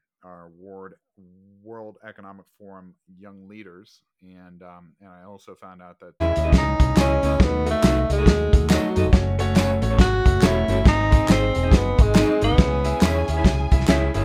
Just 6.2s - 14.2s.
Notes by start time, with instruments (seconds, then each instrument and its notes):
Already playing: fingered electric bass E2, grand piano C#3 C#4 E4 G#4 D#5, tenor saxophone E4
6.36 fingered electric bass D#2, grand piano C#4 E4 G#4 D#5, closed hi-hat, tambourine
6.44 clean electric guitar C#4 E4 G#4 D#5
6.52 fingered electric bass C#2, grand piano C#4 E4 G#4 D#5, kick, snare, closed hi-hat, tambourine
6.58 tenor saxophone D#4
6.80 fingered electric bass C2, grand piano C#4 E4 G#4 D#5, kick, closed hi-hat, tambourine
6.96 fingered electric bass C#2, clean electric guitar C#4 E4 G#4 D#5, grand piano C#4 E4 G#4 D#5, snare, clap, closed hi-hat, tambourine
7.01 tenor saxophone C#4
7.23 fingered electric bass D2, clean electric guitar C#4 E4 G#4 D#5, grand piano C#4 E4 G#4 D#5, closed hi-hat, tambourine
7.40 fingered electric bass D#2, grand piano D#3 A3 D#4 F#4 D#5, tenor saxophone B3, kick, snare, closed hi-hat
7.66 grand piano A3 D#4 F#4 D#5, closed hi-hat, tambourine
7.71 tenor saxophone A3
7.82 fingered electric bass C2, grand piano A3 D#4 F#4, clean electric guitar D#4 F#4 A4 D#5, snare, clap, closed hi-hat, tambourine
8.09 fingered electric bass C#2, tenor saxophone G#3, grand piano A3 D#4 F#4 D#5, closed hi-hat, tambourine
8.18 clean electric guitar D#4 F#4 A4 D#5
8.26 fingered electric bass D#2, grand piano A3 D#4 F#4 D#5, kick, snare, closed hi-hat, tambourine
8.53 fingered electric bass D#2, grand piano A3 D#4 F#4 D#5, kick, closed hi-hat, tambourine
8.69 grand piano A3 D#4 F#4 D#5, clean electric guitar D#4 F#4 A4 D#5, snare, clap, closed hi-hat, tambourine
8.73 tenor saxophone F#3
8.95 fingered electric bass F#2, grand piano A3 D#4 F#4 D#5, clean electric guitar D#4 F#4 A4 D#5, closed hi-hat, tambourine
9.05 fingered electric bass F1
9.12 fingered electric bass F#1, grand piano A3 C#4 F#4 C#5, kick, snare, closed hi-hat, tambourine
9.39 grand piano A3 C#4 F#4 C#5, closed hi-hat, tambourine
9.55 grand piano A3 C#4 F#4 C#5, clean electric guitar C#4 F#4 A4 C#5, snare, clap, closed hi-hat, tambourine
9.82 fingered electric bass A1, grand piano A3 C#4 F#4 C#5, closed hi-hat, tambourine
9.90 clean electric guitar C#4 F#4 A4 C#5
9.98 fingered electric bass G#1, grand piano A3 C#4 F#4 C#5, tenor saxophone F#4, kick, snare, closed hi-hat, tambourine
10.25 fingered electric bass F#1, grand piano A3 C#4 F#4 E5, kick, closed hi-hat
10.41 fingered electric bass E1, grand piano A3 C#4 F#4 C#5, clean electric guitar C#4 F#4 A4 C#5, tenor saxophone E4, snare, clap, closed hi-hat, tambourine
10.68 fingered electric bass G1, grand piano A3 C#4 F#4 C#5, clean electric guitar C#4 F#4 A4 C#5, closed hi-hat, tambourine
10.84 fingered electric bass G#1, grand piano G#2 C4 D#4 G#4 D#5, kick, snare, closed hi-hat, tambourine
10.88 tenor saxophone D#4
11.11 grand piano C4 D#4 G#4 D#5, kick, closed hi-hat, tambourine
11.28 fingered electric bass G#1, grand piano C4 G#4, tenor saxophone C4, clean electric guitar D#4 G#4 C5 D#5, snare, clap, closed hi-hat, tambourine
11.55 fingered electric bass E1, grand piano C4 D#4 G#4 D#5, closed hi-hat, tambourine
11.63 clean electric guitar D#4 G#4 C5 D#5
11.71 fingered electric bass F#1, grand piano C4 D#4 G#4 D#5, kick, snare, closed hi-hat, tambourine
11.76 tenor saxophone B3
11.98 fingered electric bass G#1, grand piano C4 D#4 G#4 D#5, kick, closed hi-hat, tambourine
12.02 tenor saxophone G#3
12.14 grand piano C4 D#4 G#4 D#5, clean electric guitar D#4 G#4 C5 D#5, snare, clap, closed hi-hat, tambourine
12.41 fingered electric bass G#1, tenor saxophone B3, grand piano C4 D#4 G#4 D#5, clean electric guitar D#4 G#4 C5 D#5, closed hi-hat, tambourine
12.51 fingered electric bass C2
12.58 fingered electric bass C#2, grand piano C#3 C#4 E4 G#4 E5, string section G#4 G#5, kick, snare, closed hi-hat
12.84 grand piano C#4 E4 G#4 E5, closed hi-hat, tambourine
13.00 fingered electric bass E2, grand piano C#4 E4 G#4 E5, tenor saxophone C#4, clean electric guitar E4 G#4 C#5 E5, snare, clap, closed hi-hat, tambourine
13.28 fingered electric bass D#2, grand piano C#4 E4 G#4 E5, closed hi-hat, tambourine
13.37 clean electric guitar E4 G#4 C#5 E5
13.44 fingered electric bass C#2, grand piano C#4 E4 G#4 E5, kick, snare, closed hi-hat, tambourine
13.71 fingered electric bass C2, grand piano C#4 E4 G#4 E5, kick, closed hi-hat, tambourine
13.80 snare
13.87 fingered electric bass C#2, grand piano C#4 E4 G#4 E5, clean electric guitar E4 G#4 C#5 E5, snare, clap, closed hi-hat, tambourine
14.14 fingered electric bass G1, grand piano C#4 E4 G#4 E5, clean electric guitar E4 G#4 C#5 E5, closed hi-hat, tambourine